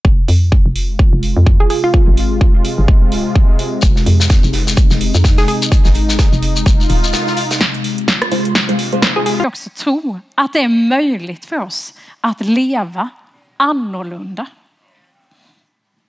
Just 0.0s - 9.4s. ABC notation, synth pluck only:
X:1
M:4/4
L:1/16
Q:"Swing 16ths" 1/4=127
K:Fm
V:1 name="Synth pluck"
z12 z A A F- | F3 z12 z | z12 z A A z | z16 |
z12 z A A F |]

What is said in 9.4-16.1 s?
också tro att det är möjligt för oss att leva annorlunda.